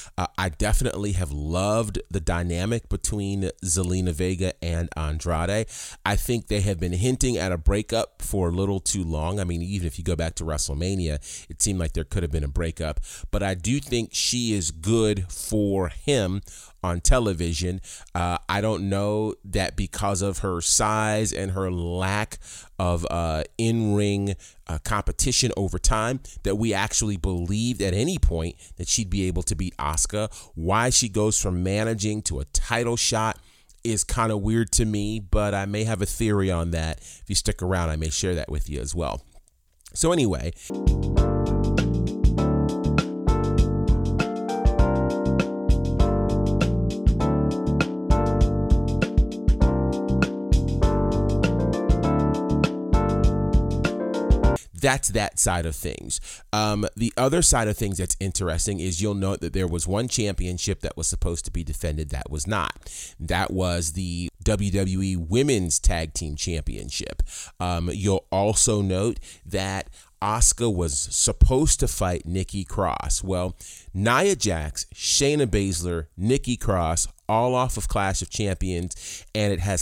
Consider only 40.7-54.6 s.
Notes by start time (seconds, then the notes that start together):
Already playing: G3 C4 D4 F4 A#4
40.74 closed hi-hat
40.87 F1, kick, closed hi-hat
41.03 closed hi-hat
41.16 G1 G3 A3 D4 F4 A4, kick, closed hi-hat
41.24 A#3
41.46 G1, closed hi-hat
41.64 closed hi-hat
41.77 A#1, cross-stick, closed hi-hat
41.94 closed hi-hat
42.07 closed hi-hat
42.24 A1, kick, closed hi-hat
42.37 D2 F#3 C4 D4 E4 A4, closed hi-hat
42.69 closed hi-hat
42.84 D2, closed hi-hat
42.98 cross-stick, closed hi-hat
43.27 G1 G3 A#3 D4 F4 A4, kick, closed hi-hat
43.44 closed hi-hat
43.58 kick, closed hi-hat
43.88 F1, kick, closed hi-hat
44.05 closed hi-hat
44.19 A4 F5, cross-stick, closed hi-hat
44.36 closed hi-hat
44.49 A#4 G5, closed hi-hat
44.65 F4 D5, kick, cross-stick, closed hi-hat
44.78 C2 G3 C4 D4 F4 A#4, kick, closed hi-hat
44.95 closed hi-hat
45.10 closed hi-hat
45.25 C2, closed hi-hat
45.40 cross-stick, closed hi-hat
45.69 F1, kick, closed hi-hat
45.85 closed hi-hat
45.99 G1 G3 A#3 D4 F4 A4, kick, closed hi-hat
46.29 G1, closed hi-hat
46.46 closed hi-hat
46.61 A#1, cross-stick, closed hi-hat
46.90 closed hi-hat
47.07 A1, kick, cross-stick, closed hi-hat
47.19 D2 E3 C4 D4 E4 A4, closed hi-hat
47.26 F#3
47.51 closed hi-hat
47.67 D2, closed hi-hat
47.81 cross-stick, closed hi-hat
48.10 G1 G3 A3 D4 F4 A4, kick, closed hi-hat
48.17 A#3
48.26 closed hi-hat
48.41 kick, closed hi-hat
48.70 F1, kick, closed hi-hat
48.88 closed hi-hat
49.02 cross-stick, closed hi-hat
49.18 kick, closed hi-hat
49.32 closed hi-hat
49.48 kick, cross-stick, closed hi-hat
49.60 C2 G3 C4 D4 E4 A#4, kick, closed hi-hat
49.68 F4
49.93 closed hi-hat
50.08 C2, closed hi-hat
50.22 cross-stick, closed hi-hat
50.52 F1, kick, closed hi-hat
50.68 closed hi-hat
50.81 G1 G3 A#3 D4 F4 A4, kick, closed hi-hat
51.12 G1, closed hi-hat
51.29 closed hi-hat
51.42 A#1 D4 A#4, cross-stick, closed hi-hat
51.59 E4 C5, closed hi-hat
51.73 F4 D5, closed hi-hat
51.89 A1 A4 F5, kick, cross-stick, closed hi-hat
52.03 D2 F#3 C4 D4 E4 A4, closed hi-hat
52.19 closed hi-hat
52.34 closed hi-hat
52.50 D2, closed hi-hat
52.64 cross-stick, closed hi-hat
52.93 G1 G3 A#3 D4 F4 A4, kick, closed hi-hat
53.09 closed hi-hat
53.24 kick, closed hi-hat
53.53 F1, kick, closed hi-hat
53.71 closed hi-hat
53.84 F4 D5, cross-stick, closed hi-hat
54.00 E4 C5
54.14 D4 A#4, closed hi-hat
54.30 A#3 G4, kick, cross-stick, closed hi-hat
54.42 C2 G3 C4 D4 F4 A#4, kick, closed hi-hat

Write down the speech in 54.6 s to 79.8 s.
that's that side of things. Um, the other side of things that's interesting is you'll note that there was one championship that was supposed to be defended that was not. That was the WWE Women's Tag Team Championship. Um, you'll also note that Asuka was supposed to fight Nikki Cross. Well, Nia Jax, Shayna Baszler, Nikki Cross, all off of Clash of Champions, and it has